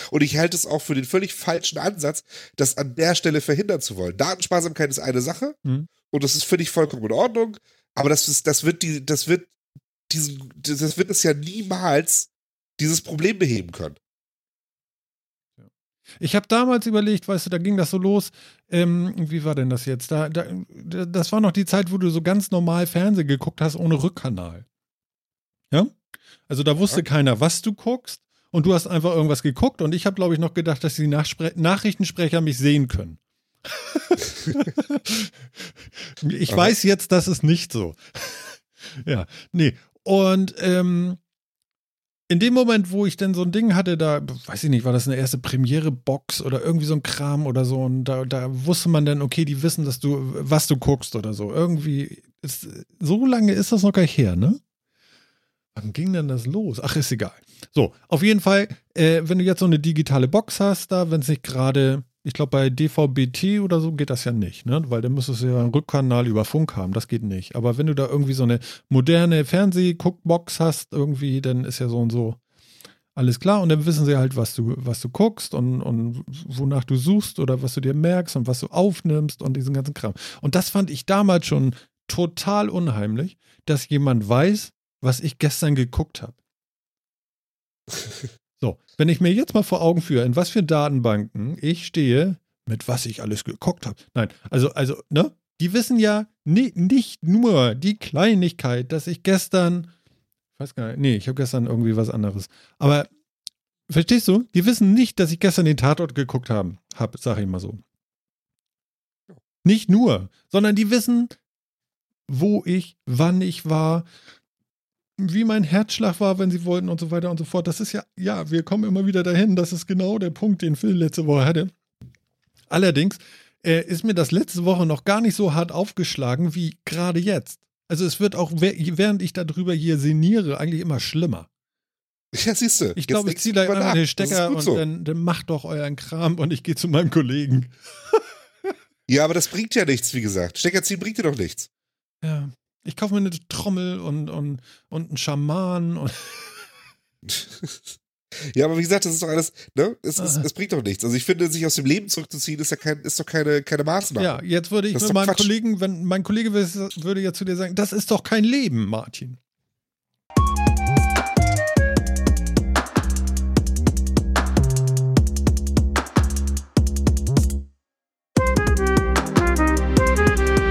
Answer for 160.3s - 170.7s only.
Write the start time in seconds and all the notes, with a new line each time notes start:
160.37 C#2 C#6, kick, closed hi-hat
160.47 closed hi-hat
160.56 G#5, closed hi-hat
160.67 C#2, kick, closed hi-hat
160.77 G5, closed hi-hat
160.87 C#3, closed hi-hat
160.97 C#2, kick, closed hi-hat, open hi-hat
161.03 closed hi-hat
161.10 closed hi-hat
161.16 clap, closed hi-hat
161.26 closed hi-hat
161.37 G#2 F5, kick, closed hi-hat
161.42 closed hi-hat
161.47 closed hi-hat
161.52 closed hi-hat
161.56 D#5, closed hi-hat
161.67 closed hi-hat
161.77 C#2 C#5, kick, closed hi-hat
161.97 C2, kick, closed hi-hat
162.07 closed hi-hat
162.16 closed hi-hat
162.27 A#1, kick, closed hi-hat
162.37 closed hi-hat
162.47 closed hi-hat
162.57 C2, kick, closed hi-hat
162.76 clap, closed hi-hat
162.86 closed hi-hat
162.97 C2, kick, clap, closed hi-hat
163.03 closed hi-hat
163.10 closed hi-hat
163.16 closed hi-hat
163.27 closed hi-hat
163.37 closed hi-hat
163.57 C2, kick, closed hi-hat
163.67 closed hi-hat
163.76 D#2, closed hi-hat
163.87 C2, kick, closed hi-hat
163.97 closed hi-hat
164.07 closed hi-hat
164.17 C2, kick, closed hi-hat
164.36 clap, closed hi-hat
164.46 closed hi-hat
164.57 C3, kick, closed hi-hat
164.63 closed hi-hat
164.70 closed hi-hat
164.76 closed hi-hat
164.87 closed hi-hat
164.97 closed hi-hat
165.17 C#2, kick, closed hi-hat
165.27 closed hi-hat
165.36 closed hi-hat
165.47 C#2, kick, closed hi-hat
165.57 closed hi-hat
165.67 closed hi-hat
165.77 C#2, kick, closed hi-hat
165.97 clap, closed hi-hat
166.06 closed hi-hat
166.17 C#2, kick, clap, closed hi-hat
166.23 closed hi-hat
166.30 closed hi-hat
166.36 closed hi-hat
166.47 closed hi-hat
166.57 closed hi-hat
166.77 C#2, kick, closed hi-hat
166.87 closed hi-hat
166.96 closed hi-hat
167.07 C#2, kick, closed hi-hat
167.17 closed hi-hat
167.27 C#3, closed hi-hat
167.37 C#2, kick, closed hi-hat, open hi-hat
167.43 closed hi-hat
167.50 closed hi-hat
168.37 C2 D#3 G3 C4 G4 C5, kick, closed hi-hat
168.47 closed hi-hat
168.56 C2 G#4, kick, closed hi-hat
168.67 kick, closed hi-hat
168.77 G4, closed hi-hat
168.87 closed hi-hat
168.97 C2, kick, closed hi-hat
169.16 clap, closed hi-hat
169.26 closed hi-hat
169.37 C2 F4, kick, clap, closed hi-hat
169.47 closed hi-hat
169.56 D#4, closed hi-hat
169.67 closed hi-hat
169.77 closed hi-hat
169.97 C2 C5, kick, closed hi-hat
170.07 closed hi-hat
170.16 D#2 G#4, closed hi-hat
170.27 C2, kick, closed hi-hat
170.37 G4, closed hi-hat
170.47 closed hi-hat
170.57 C2, kick, closed hi-hat